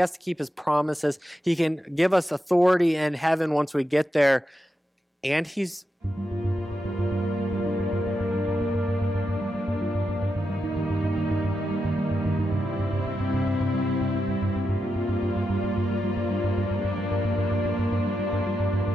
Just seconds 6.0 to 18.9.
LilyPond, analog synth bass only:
\new Staff \with { instrumentName = "Analog synth bass" } { \clef bass \time 4/4 \key g \minor \tempo 4 = 111 g,16 g16 g,16 g,16 g,16 g,16 g,16 g,16 g,16 g16 g16 g,16 g16 g,16 g,16 g,16 | g,16 g16 g,16 g,16 g,16 g,16 g,16 g,16 g,16 g16 g16 g,16 g16 g,16 g,16 g,16 | g,16 g16 g,16 g,16 g,16 g,16 g,16 g,16 g,16 g16 g16 g,16 g16 g,16 g,16 g,16 | g,16 g16 g,16 g,16 g,16 g,16 g,16 g,16 g,16 g16 g16 g,16 g16 g,16 g,16 g,16 |
g,16 g16 g,16 g,16 g,16 g,16 g,16 g,16 g,16 g16 g16 g,16 g16 g,16 g,16 g,16 | g,16 g16 g,16 g,16 g,16 g,16 g,16 g,16 g,16 g16 g16 g,16 g16 g,16 g,16 g,16 | }